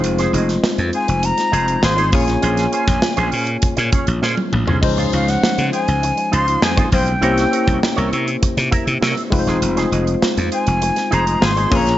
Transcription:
<<
  \new Staff \with { instrumentName = "Flute" } { \time 4/4 \key f \phrygian \tempo 4 = 100 r4. aes''8 bes''4 c'''8 aes''8~ | aes''2~ aes''8 r4. | r8 f''16 ges''8. aes''4 c'''8 aes''8 g''8~ | g''4. r2 r8 |
r4. aes''4 bes''8 c'''8 bes''8 | }
  \new Staff \with { instrumentName = "Clean electric guitar" } { \time 4/4 \key f \phrygian r16 <ees' aes' c''>16 <ees' aes' ees''>16 r4. r16 <ees' aes' c''>16 <ees' aes' c''>16 r16 <ees' aes' c''>16 r8 | <des' aes' c''>16 r16 <des' aes' c''>16 <des' aes' c''>16 r16 <des' aes' c''>16 <des' aes' c''>16 r8 <des' aes' des''>16 <des' aes' des''>16 r16 <des' aes' c''>16 r8 <des' aes' c''>16 | r16 <ees' f' c''>16 <ees' f' des''>16 r4. r16 <ees' f' c''>16 <ees' f' c''>16 r16 <ees' f' c''>16 r8 | <e' bes' des''>16 r16 <e' bes' des''>16 <e' bes' des''>16 r16 <e' bes' des''>16 <e' bes' des''>16 r8. <e' bes' e''>16 r16 <e' bes' des''>16 r8 <ees' aes' c''>16 |
r16 <ees' aes' c''>16 <ees' aes' ees''>16 r4. r16 <ees' aes' c''>16 <ees' aes' c''>16 r16 <ees' aes' c''>16 r8 | }
  \new Staff \with { instrumentName = "Horn section" } { \time 4/4 \key f \phrygian r4. <c' f' aes' c''>16 r4 r16 <c' f' aes' c''>16 r16 <des' f' aes' des''>8 | r1 | r4. <c' f' aes' c''>16 r4 r16 <c' f' aes' c''>16 r16 <c' f' aes' c''>8 | r1 |
r4. <c' f' aes' c''>16 r4 r16 <c' f' aes' c''>16 r16 <des' f' aes' des''>8 | }
  \new Staff \with { instrumentName = "Tine electric piano" } { \time 4/4 \key f \phrygian <aes c' ees' f' c''>2.~ <aes c' ees' f' c''>8 <bes des' f' aes' des''>8~ | <bes des' f' aes' des''>2.~ <bes des' f' aes' des''>8 r8 | <f aes des' ees' c''>1 | <bes des' e' g' c''>2.~ <bes des' e' g' c''>8 <aes c' ees' f' ces'' c''>8~ |
<aes c' ees' f' ces'' c''>2.~ <aes c' ees' f' ces'' c''>8 <bes des' f' aes' ces'' des''>8 | }
  \new Staff \with { instrumentName = "Slap bass" } { \clef bass \time 4/4 \key f \phrygian f,,8 f,,8 r16 f,16 r16 f,,8 r16 f,,8 aes,,8 bes,,8 | bes,,8 r16 bes,,16 r16 bes,,16 bes,8 r16 bes,16 r16 bes,,16 bes,16 r16 bes,,16 c,16 | des,8 des,8 r16 des16 r16 des,8 r16 des,8 f,8 ces,8 | c,8 r16 c,16 r16 c,16 c8 r16 c16 r16 c16 c16 r16 f,,16 e,,16 |
f,,8 f,,8 r16 f,16 r16 f,,8 r16 f,,8 aes,,8 bes,,8 | }
  \new DrumStaff \with { instrumentName = "Drums" } \drummode { \time 4/4 hh16 <hh sn>16 hh16 <hh sn>16 sn16 hh16 hh16 hh16 hh16 <hh sn>16 hh16 hh16 sn16 hh16 <hho bd>16 <hh sn>16 | hh16 <hh sn>16 hh16 <hh bd sn>16 sn16 hh16 hho16 hh16 <hh bd>16 <hh sn>16 <hh bd>16 hh16 sn16 tommh16 toml16 tomfh16 | <cymc bd>16 <hh sn>16 hh16 <hh sn>16 sn16 hh16 hh16 hh16 hh16 hh16 hh16 hh16 sn16 <hh bd>16 <hho bd>16 hh16 | hh16 <hh sn>16 hh16 <hh bd>16 sn16 hh16 hh16 hh16 <hh bd>16 <hh sn>16 <hh bd>16 hh16 sn16 hh16 <hho bd>16 <hh sn>16 |
hh16 <hh sn>16 hh16 hh16 sn16 hh16 hh16 hh16 hh16 <hh sn>16 hh16 hh16 sn16 hh16 <hho bd>16 <hh sn>16 | }
>>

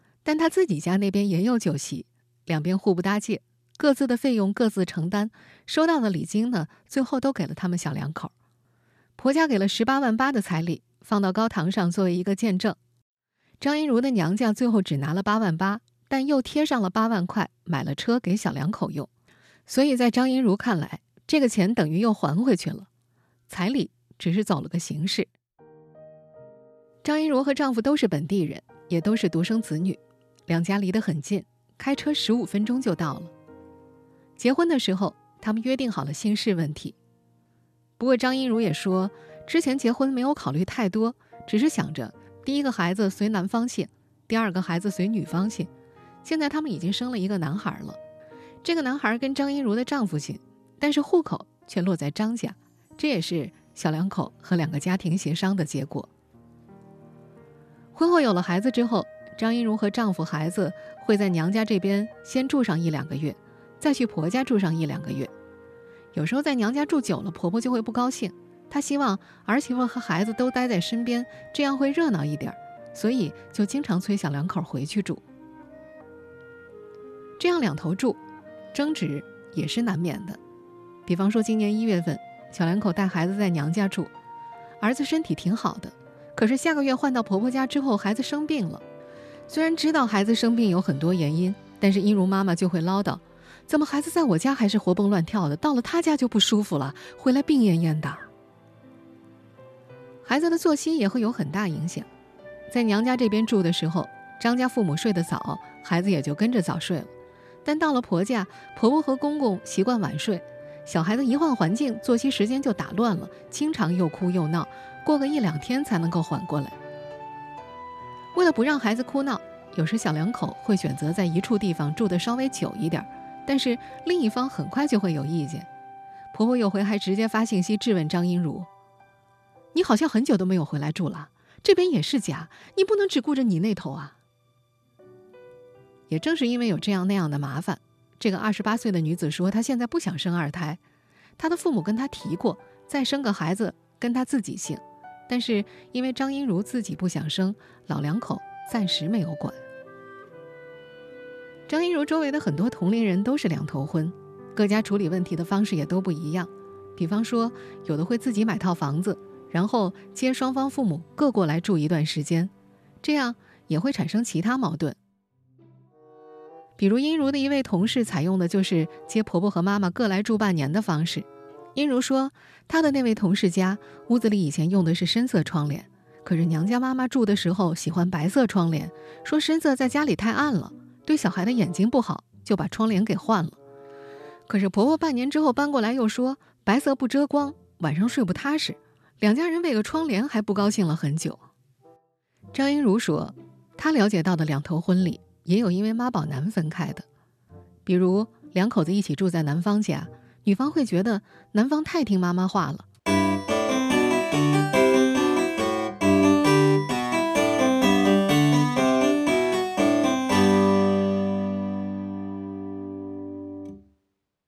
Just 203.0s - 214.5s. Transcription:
<<
  \new Staff \with { instrumentName = "Harpsichord" } { \time 4/4 \key g \major \tempo 4 = 63 << { b'4 d''4 c''2 | b'4 d''8 e''8 fis''2 | <g b b'>1 | } \\ { e'8 d'16 c'16 d'16 e'16 fis'16 g'16 e'16 c'16 d'16 e'16 fis'8 e'16 d'16 | g'8 fis'16 e'16 d'16 c'16 b16 g16 a16 b16 c'16 d'16 e'16 fis'16 d'16 c'16 | d'1 | } >> }
  \new Staff \with { instrumentName = "Harpsichord" } { \clef bass \time 4/4 \key g \major g,8 a,8 b,8 d8 c8 b,8 a,8 g,8 | d8 b,8 a,8 g,8 d8 c8 b,8 a,8 | g,1 | }
>>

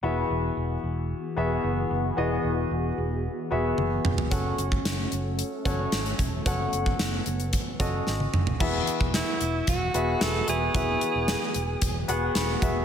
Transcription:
<<
  \new Staff \with { instrumentName = "Alto saxophone" } { \time 4/4 \key e \major \tempo 4 = 112 r1 | r1 | r1 | r1 |
r4 e'4 fis'4 a'8 gis'8~ | gis'2~ gis'8 r4. | }
  \new Staff \with { instrumentName = "Grand piano" } { \time 4/4 \key e \major <b fis' gis' e''>4. r4 <b fis' gis' e''>4 r8 | <b fis' gis' dis''>4. r4 <b fis' gis' e''>4 r8 | <cis' fis' a' fis''>4. r4 <cis' fis' a' cis''>4 r8 | <cis' fis' a' fis''>4. r4 <cis' fis' a' dis''>4 r8 |
<b fis' gis' e''>4. r4 <b fis' gis' e''>8 r8 <b fis' gis' e''>8 | <b fis' gis' e''>4. r4 <b fis' gis' fis''>8 r8 <b fis' gis' e''>8 | }
  \new Staff \with { instrumentName = "Grand piano" } { \clef bass \time 4/4 \key e \major e4. r2 r8 | e4. r2 r8 | r1 | r1 |
e4. r2 r8 | e4. r4. b''4 | }
  \new Staff \with { instrumentName = "Analog synth pad" } { \time 4/4 \key e \major << { <e fis' gis'>1~ | <e fis' gis'>1 | cis'1 | b1 |
r1 | r1 | } \\ { b1~ | b1 | a1~ | a1 |
r1 | r1 | } >> }
  \new Staff \with { instrumentName = "Fingered electric bass" } { \clef bass \time 4/4 \key e \major e,,8 e,,8 e,,8 e,,8. r16 e,,8 fis,,8 fis,,8 | e,,8 e,,8 e,,8 e,,8. r16 e,,8 fis,,8 e,,8 | fis,,8 fis,,8 fis,,8 fis,,8. r16 fis,,8 gis,,8 e,,8 | fis,,8 fis,,8 fis,,8 fis,,8. r16 fis,,8 gis,,8 fis,,8 |
e,,8 r16 e,,8 r16 e,,8 e,,8 e,,8 e,,8 e,,8 | e,,8 r16 e,,8 r16 e,,8 e,,8 e,,8 e,,8 e,,8 | }
  \new DrumStaff \with { instrumentName = "Drums" } \drummode { \time 4/4 r4 r4 r4 r4 | r4 r4 r4 tommh8 toml16 tomfh16 | <hh bd>8 hh16 bd16 <hh sn>8 hh8 hh8 <hh bd>8 <hh sn>16 hh16 <hh bd>8 | <hh bd>8 hh16 bd16 <hh sn>8 hh16 hh16 <hh bd>8 <hh bd>8 sn16 tommh16 toml16 tomfh16 |
<cymc bd>8 hh16 bd16 <hh sn>8 hh8 <hh bd>8 hh8 <hh sn>8 hh8 | <hh bd>8 hh8 <hh sn>8 hh8 <hh bd>8 hh8 <hh sn>8 <hh bd>8 | }
>>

